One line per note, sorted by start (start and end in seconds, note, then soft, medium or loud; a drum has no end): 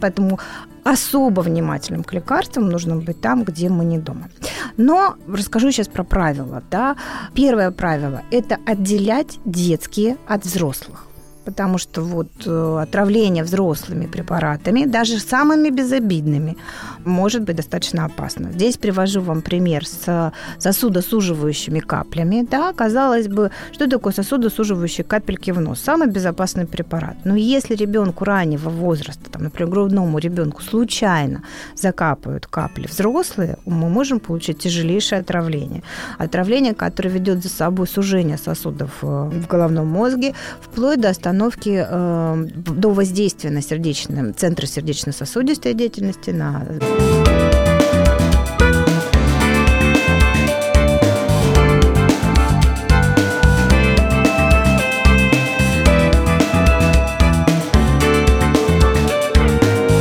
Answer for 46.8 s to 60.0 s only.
46.80 47.27 G3 medium
46.80 47.27 A3 medium
46.80 47.27 C4 medium
46.80 47.26 E4 medium
46.80 47.23 A4 medium
46.80 47.27 A4 medium
46.80 47.28 A4 loud
46.80 49.10 E5 medium
46.80 47.23 G5 medium
46.80 47.23 C6 medium
46.86 closed hi-hat medium
46.99 47.09 C2 medium
46.99 open hi-hat medium
47.11 47.22 D#2 medium
47.11 closed hi-hat medium
47.24 47.46 E2 loud
47.24 49.09 G#3 medium
47.24 49.10 B3 medium
47.24 49.10 D4 medium
47.24 47.47 E4 loud
47.24 49.10 E4 medium
47.24 47.47 G#4 loud
47.24 47.33 A4 medium
47.24 49.11 B4 medium
47.24 47.47 B4 loud
47.24 48.34 D5 loud
47.24 47.47 E5 loud
47.24 49.11 G#5 medium
47.24 50.98 D6 medium
47.24 kick loud
47.24 closed hi-hat loud
47.33 49.14 B4 medium
47.39 closed hi-hat soft
47.52 kick medium
47.52 closed hi-hat medium
47.66 47.76 E2 medium
47.66 47.77 D4 medium
47.66 47.77 G#4 medium
47.66 47.77 B4 medium
47.66 47.77 D5 medium
47.66 closed hi-hat medium
47.80 snare loud
47.93 48.03 F2 medium
47.93 48.03 D4 medium
47.93 48.04 G#4 medium
47.93 48.03 B4 medium
47.93 48.03 D5 medium
47.93 closed hi-hat medium
48.05 48.17 B3 medium
48.05 48.16 E4 medium
48.05 48.17 G#4 medium
48.05 48.17 B4 medium
48.05 kick medium
48.05 closed hi-hat medium
48.19 48.30 E2 medium
48.19 snare soft
48.19 closed hi-hat medium
48.32 kick medium
48.32 closed hi-hat medium
48.46 closed hi-hat medium
48.59 48.80 E2 medium
48.59 48.67 D4 medium
48.59 48.67 G#4 medium
48.59 48.67 B4 medium
48.59 49.11 B4 loud
48.59 48.67 D5 medium
48.59 kick medium
48.59 closed hi-hat medium
48.73 closed hi-hat medium
48.87 48.97 E3 medium
48.87 snare loud
49.01 snare soft
49.01 closed hi-hat medium
49.12 49.24 D2 medium
49.12 50.97 A3 medium
49.12 50.98 C4 medium
49.12 50.98 D4 medium
49.12 50.98 F#4 medium
49.12 51.00 C5 medium
49.12 50.99 C5 medium
49.12 51.53 F#5 medium
49.12 51.00 A5 medium
49.12 kick loud
49.12 crash medium
49.27 49.37 C#2 medium
49.27 snare soft
49.27 closed hi-hat medium
49.40 49.61 D2 loud
49.40 49.62 D4 loud
49.40 49.62 F#4 loud
49.40 49.62 A4 loud
49.40 50.44 C5 loud
49.40 49.62 D5 loud
49.40 closed hi-hat loud
49.54 closed hi-hat soft
49.67 kick medium
49.67 closed hi-hat medium
49.80 49.91 D2 medium
49.80 49.92 C4 medium
49.80 49.92 F#4 medium
49.80 49.92 A4 medium
49.80 49.92 C5 medium
49.80 closed hi-hat medium
49.95 snare loud
50.07 50.18 E2 medium
50.07 50.18 C4 medium
50.07 50.18 F#4 medium
50.07 50.18 A4 medium
50.07 50.18 C5 medium
50.07 closed hi-hat medium
50.20 50.32 A3 medium
50.20 50.32 D4 medium
50.20 50.32 F#4 medium
50.20 50.32 A4 medium
50.20 kick medium
50.20 closed hi-hat medium
50.34 50.45 D2 medium
50.34 snare soft
50.34 closed hi-hat soft
50.47 51.44 D5 loud
50.47 closed hi-hat medium
50.61 closed hi-hat soft
50.75 50.95 D2 medium
50.75 50.83 C4 medium
50.75 50.83 F#4 medium
50.75 50.83 A4 medium
50.75 50.83 C5 medium
50.75 kick medium
50.75 closed hi-hat medium
50.88 closed hi-hat medium
51.01 51.12 G#2 loud
51.01 51.55 G#3 medium
51.01 51.55 C4 medium
51.01 51.55 D#4 medium
51.01 51.55 F#4 medium
51.01 51.56 A#4 medium
51.01 51.55 A#4 medium
51.01 51.55 G#5 medium
51.01 51.55 C6 medium
51.01 snare loud
51.16 snare soft
51.16 closed hi-hat medium
51.29 51.39 G#1 medium
51.29 open hi-hat medium
51.42 51.52 F#1 medium
51.42 51.96 A4 medium
51.42 snare soft
51.42 closed hi-hat medium
51.55 51.76 G1 loud
51.55 53.66 G3 medium
51.55 51.62 B3 soft
51.55 51.77 D4 loud
51.55 53.67 D4 medium
51.55 51.77 F4 loud
51.55 53.67 F4 medium
51.55 55.81 A4 medium
51.55 51.77 A4 loud
51.55 53.67 A4 medium
51.55 51.77 D5 loud
51.55 53.68 F5 medium
51.55 53.68 G5 medium
51.55 53.68 A5 medium
51.55 kick loud
51.55 closed hi-hat loud
51.62 53.69 C4 medium
51.69 closed hi-hat soft
51.82 kick loud
51.82 closed hi-hat medium
51.95 52.06 G1 medium
51.95 52.07 C4 medium
51.95 52.07 F4 medium
51.95 52.06 A4 medium
51.95 52.07 C5 medium
51.95 closed hi-hat medium
52.09 snare loud
52.22 52.33 A1 medium
52.22 52.33 C4 medium
52.22 52.33 F4 medium
52.22 52.33 A4 medium
52.22 52.33 C5 medium
52.22 closed hi-hat soft
52.35 52.47 A3 medium
52.35 52.47 D4 medium
52.35 52.47 F4 medium
52.35 52.47 A4 medium
52.35 kick medium
52.35 open hi-hat medium
52.48 52.60 G1 medium
52.48 closed hi-hat medium
52.62 kick medium
52.62 closed hi-hat medium
52.76 closed hi-hat soft
52.90 53.10 G1 medium
52.90 52.98 C4 medium
52.90 52.98 F4 medium
52.90 52.98 A4 medium
52.90 53.73 B4 medium
52.90 52.98 C5 medium
52.90 kick medium
52.90 closed hi-hat medium
53.03 closed hi-hat medium
53.17 53.27 G2 loud
53.17 snare loud
53.30 snare soft
53.30 closed hi-hat medium
53.43 53.54 G1 medium
53.43 kick medium
53.43 open hi-hat medium
53.57 53.68 B1 medium
53.57 snare soft
53.57 closed hi-hat medium
53.69 53.91 C2 loud
53.69 55.81 G3 medium
53.69 55.81 A3 medium
53.69 55.81 C4 medium
53.69 53.93 D4 loud
53.69 55.82 E4 medium
53.69 53.93 G4 loud
53.69 55.82 A4 medium
53.69 53.93 B4 loud
53.69 54.00 C5 loud
53.69 53.93 D5 loud
53.69 57.70 E5 medium
53.69 55.83 G5 medium
53.69 55.83 C6 medium
53.69 kick loud
53.69 closed hi-hat loud
53.84 closed hi-hat soft
53.97 54.81 E5 loud
53.97 kick medium
53.97 closed hi-hat medium
54.10 54.22 C2 medium
54.10 54.22 C4 medium
54.10 54.22 G4 medium
54.10 54.22 A4 medium
54.10 54.22 C5 medium
54.10 closed hi-hat medium
54.25 snare loud
54.38 54.48 D2 medium
54.38 54.49 C4 medium
54.38 54.49 G4 medium
54.38 54.49 A4 medium
54.38 54.49 C5 medium
54.38 closed hi-hat soft
54.51 54.63 A3 medium
54.51 54.63 C4 medium
54.51 54.62 E4 medium
54.51 54.63 A4 medium
54.51 kick medium
54.51 closed hi-hat medium
54.65 54.75 C2 medium
54.65 snare soft
54.65 closed hi-hat medium
54.78 55.86 C5 loud
54.78 closed hi-hat medium
54.92 closed hi-hat medium
55.05 55.26 C2 medium
55.05 55.14 C4 medium
55.05 55.14 G4 medium
55.05 55.14 A4 medium
55.05 55.14 C5 medium
55.05 kick medium
55.05 closed hi-hat medium
55.18 closed hi-hat medium
55.32 55.42 C3 medium
55.32 snare loud
55.46 snare soft
55.46 closed hi-hat medium
55.59 55.69 C2 medium
55.59 open hi-hat medium
55.72 55.83 D#2 medium
55.72 closed hi-hat medium
55.85 56.07 E2 loud
55.85 57.70 G#3 medium
55.85 57.70 B3 medium
55.85 57.70 D4 medium
55.85 56.07 E4 loud
55.85 57.70 E4 medium
55.85 56.08 G#4 loud
55.85 56.07 B4 loud
55.85 57.72 B4 medium
55.85 57.71 B4 medium
55.85 56.15 D5 loud
55.85 56.07 E5 loud
55.85 57.72 G#5 medium
55.85 59.59 D6 medium
55.85 kick loud
55.85 closed hi-hat loud
55.99 closed hi-hat soft
56.13 57.74 E5 loud
56.13 kick medium
56.13 closed hi-hat medium
56.26 56.37 E2 medium
56.26 56.37 D4 medium
56.26 56.37 G#4 medium
56.26 56.37 B4 medium
56.26 56.37 D5 medium
56.26 closed hi-hat medium
56.40 snare loud
56.53 56.64 F2 medium
56.53 56.64 D4 medium
56.53 56.64 G#4 medium
56.53 56.64 B4 medium
56.53 56.64 D5 medium
56.53 closed hi-hat soft
56.66 56.78 B3 medium
56.66 56.78 E4 medium
56.66 56.77 G#4 medium
56.66 56.78 B4 medium
56.66 kick medium
56.66 closed hi-hat medium
56.80 56.90 E2 medium
56.80 snare soft
56.80 closed hi-hat medium
56.93 kick medium
56.93 closed hi-hat medium
57.07 closed hi-hat soft
57.20 57.41 E2 medium
57.20 57.28 D4 medium
57.20 57.28 G#4 medium
57.20 57.28 B4 medium
57.20 57.28 D5 loud
57.20 kick medium
57.20 closed hi-hat medium
57.33 closed hi-hat medium
57.47 57.58 E3 medium
57.47 snare loud
57.61 snare soft
57.61 closed hi-hat medium
57.73 57.84 D2 medium
57.73 59.58 A3 medium
57.73 59.58 C4 medium
57.73 59.59 D4 medium
57.73 59.59 F#4 medium
57.73 59.61 C5 medium
57.73 59.59 C5 medium
57.73 60.01 F#5 medium
57.73 59.61 A5 medium
57.73 kick loud
57.73 open hi-hat medium
57.87 57.98 C#2 medium
57.87 closed hi-hat medium
58.00 58.22 D2 loud
58.00 58.22 D4 loud
58.00 58.22 F#4 loud
58.00 58.22 A4 loud
58.00 58.51 A4 loud
58.00 58.22 D5 loud
58.00 closed hi-hat loud
58.14 closed hi-hat soft
58.27 kick loud
58.27 closed hi-hat medium
58.41 58.51 D2 medium
58.41 58.52 C4 medium
58.41 58.52 F#4 medium
58.41 58.52 A4 medium
58.41 58.52 C5 medium
58.41 closed hi-hat medium
58.55 59.12 A4 loud
58.55 snare loud
58.68 58.79 E2 medium
58.68 58.79 C4 medium
58.68 58.79 F#4 medium
58.68 58.79 A4 medium
58.68 58.79 C5 medium
58.68 closed hi-hat medium
58.80 58.93 A3 medium
58.80 58.93 D4 medium
58.80 58.93 F#4 medium
58.80 58.93 A4 medium
58.80 kick medium
58.80 closed hi-hat medium
58.95 59.05 D2 medium
58.95 snare soft
58.95 closed hi-hat medium
59.08 59.29 D5 loud
59.08 closed hi-hat medium
59.21 closed hi-hat medium
59.29 59.38 A4 medium
59.35 59.56 D2 medium
59.35 59.46 C4 medium
59.35 59.46 F#4 medium
59.35 59.46 A4 medium
59.35 60.01 A#4 loud
59.35 59.46 C5 medium
59.35 kick medium
59.35 closed hi-hat medium
59.48 closed hi-hat medium
59.62 59.72 G#2 loud
59.62 60.01 G#3 medium
59.62 60.01 C4 medium
59.62 60.01 D#4 medium
59.62 60.01 F#4 medium
59.62 60.01 A#4 medium
59.62 60.01 G#5 medium
59.62 60.01 C6 medium
59.62 snare loud
59.75 closed hi-hat medium
59.88 60.00 G#1 medium
59.88 open hi-hat medium